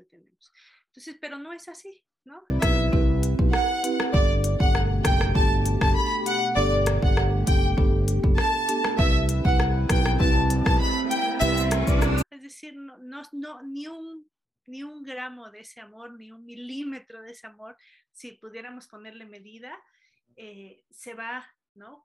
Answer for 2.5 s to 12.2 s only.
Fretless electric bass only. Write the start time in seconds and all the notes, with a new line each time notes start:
2.63 B1
2.93 C2
3.39 B1
4.14 G1
4.60 G1
5.05 F#1
5.35 G1
5.81 F#1
6.56 G1
7.03 G1
7.47 F#1
7.78 G1
8.24 F#1
8.99 C2
9.45 C2
9.90 B1
10.20 C2
10.66 B1
11.41 C2
11.87 C2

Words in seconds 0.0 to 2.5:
tenemos. Entonces, pero no es así, ¿no?